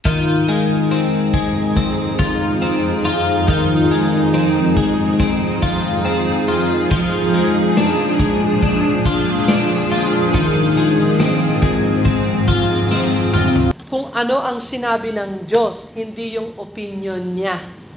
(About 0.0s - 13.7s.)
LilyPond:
<<
  \new Staff \with { instrumentName = "Clean electric guitar" } { \time 4/4 \key f \dorian \tempo 4 = 70 <ees f'>8 aes8 c'8 aes8 c'8 f'8 c'8 f'8 | <ees f'>8 aes8 c'8 aes8 c'8 f'8 c'8 f'8 | <f f'>8 aes8 d'8 aes8 d'8 f'8 d'8 f'8 | <ees f'>8 aes8 c'8 aes8 c'8 f'8 c'8 f'8 | }
  \new Staff \with { instrumentName = "Ambient pad" } { \clef bass \time 4/4 \key f \dorian << { <f aes'>1~ | <f aes'>1~ | <f aes'>1~ | <f aes'>1 | } \\ { <f, ees'>1~ | <f, ees'>1 | <bes, d'>1 | <aes, c'>1 | } >> }
  \new DrumStaff \with { instrumentName = "Drums" } \drummode { \time 4/4 <hh bd>8 hh8 hh8 <hh bd>8 <hh bd>8 <hh bd>8 hh8 hh8 | <hh bd>8 hh8 hh8 <hh bd>8 <hh bd>8 <hh bd>8 hh8 hh8 | <hh bd>8 hh8 <hh sn>8 <hh bd>8 <hh bd>8 <hh bd>8 <hh sn>8 hh8 | <hh bd>8 hh8 <hh sn>8 <hh bd>8 <hh bd>8 <hh bd>8 sn8 toml16 tomfh16 | }
>>